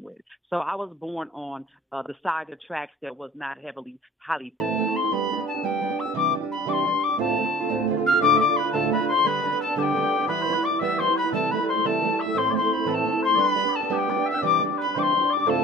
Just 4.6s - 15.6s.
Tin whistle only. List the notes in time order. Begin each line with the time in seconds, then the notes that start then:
4.61 A5
4.96 C6
5.13 B5
5.47 A5
5.65 G5
6.00 E6
6.16 D6
6.52 B5
6.69 C6 D6
7.04 D6
7.20 A5
8.06 F6
8.22 D6
8.40 D6
8.57 B5
8.72 A5
8.92 B5
9.08 C6
9.26 B5
9.62 A5
9.78 A5
9.83 G5
10.28 B5
10.65 D6
10.82 E6
11.00 C6
11.17 B5
11.34 A5
11.52 B5
11.69 C6
11.86 A5
12.21 E6
12.38 C6
12.57 C6
12.73 B5
12.90 B5
12.94 A5
13.24 C6
13.40 B5
13.76 A5
13.93 A5
13.98 G5
14.30 E6
14.45 D6
14.81 B5
14.99 D6
15.03 C6
15.33 D6
15.50 A5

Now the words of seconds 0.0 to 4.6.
with. So I was born on uh, the side of tracks that was not heavily highly